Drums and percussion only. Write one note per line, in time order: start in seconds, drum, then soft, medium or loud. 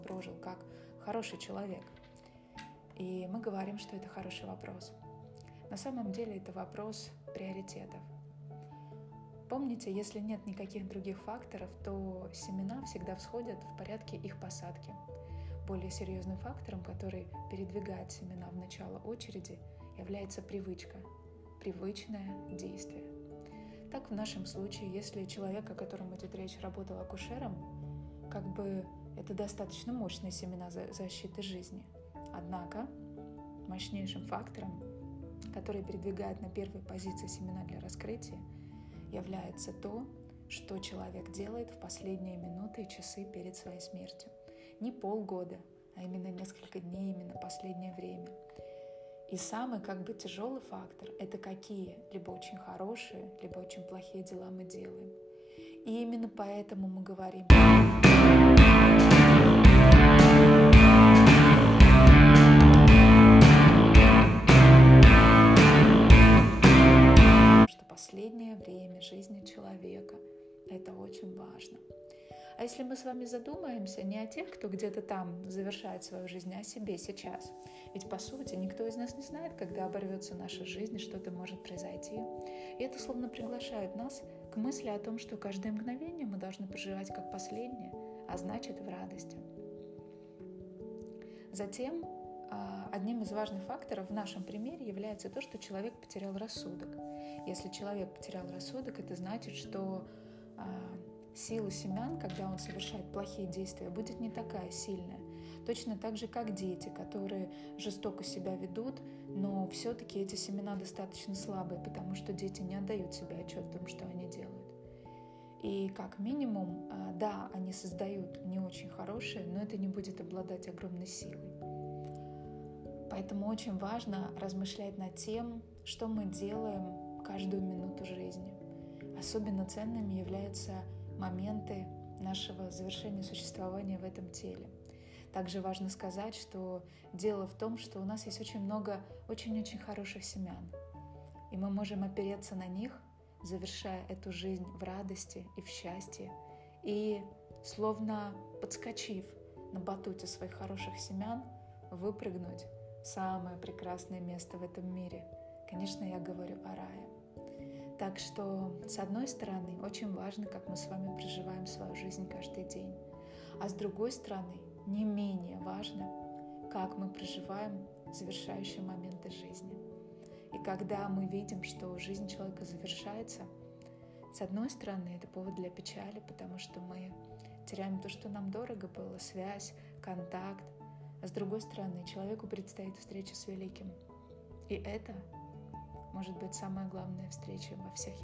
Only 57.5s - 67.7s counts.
57.50 kick loud
57.50 open hi-hat soft
58.04 snare loud
58.04 open hi-hat medium
58.57 kick loud
58.57 open hi-hat medium
58.98 snare soft
59.11 snare loud
59.11 open hi-hat soft
59.65 kick medium
59.65 open hi-hat soft
59.92 kick loud
60.19 snare loud
60.19 open hi-hat soft
60.73 kick loud
60.73 open hi-hat medium
61.14 snare soft
61.27 snare loud
61.27 open hi-hat medium
61.80 kick medium
61.80 open hi-hat soft
62.07 kick loud
62.35 snare medium
62.61 mid tom medium
62.74 floor tom medium
62.88 kick loud
62.88 open hi-hat soft
63.41 snare loud
63.41 open hi-hat soft
63.95 kick loud
63.95 open hi-hat soft
64.49 snare loud
64.49 open hi-hat soft
65.03 kick loud
65.03 open hi-hat soft
65.57 snare loud
65.57 open hi-hat medium
66.10 kick loud
66.10 open hi-hat medium
66.63 snare loud
66.63 open hi-hat soft
67.17 kick loud
67.17 open hi-hat medium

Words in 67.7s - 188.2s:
что последнее время жизни человека— это очень важно. А если мы с вами задумаемся не о тех, кто где-то там завершает свою жизнь, а о себе сейчас. Ведь, по сути, никто из нас не знает, когда оборвется наша жизнь что-то может произойти. И это словно приглашает нас к мысли о том, что каждое мгновение мы должны проживать как последнее— а значит в радости. Затем а, одним из важных факторов в нашем примере является то, что человек потерял рассудок. Если человек потерял рассудок, это значит, что а, сила семян, когда он совершает плохие действия, будет не такая сильная. Точно так же, как дети, которые жестоко себя ведут, но все-таки эти семена достаточно слабые, потому что дети не отдают себе отчет в том, что они делают. И как минимум, а, да, они создают не очень хорошие, но это не будет обладать огромной силой. Поэтому очень важно размышлять над тем, что мы делаем каждую минуту жизни. Особенно ценными являются моменты нашего завершения существования в этом теле. Также важно сказать, что дело в том, что у нас есть очень много очень-очень хороших семян, и мы можем опереться на них завершая эту жизнь в радости и в счастье, и, словно подскочив на батуте своих хороших семян, выпрыгнуть в самое прекрасное место в этом мире. Конечно, я говорю о рае. Так что, с одной стороны, очень важно, как мы с вами проживаем свою жизнь каждый день. А с другой стороны, не менее важно, как мы проживаем завершающие моменты жизни. И когда мы видим, что жизнь человека завершается, с одной стороны, это повод для печали, потому что мы теряем то, что нам дорого было, связь, контакт. А с другой стороны, человеку предстоит встреча с великим. И это может быть самая главная встреча во всех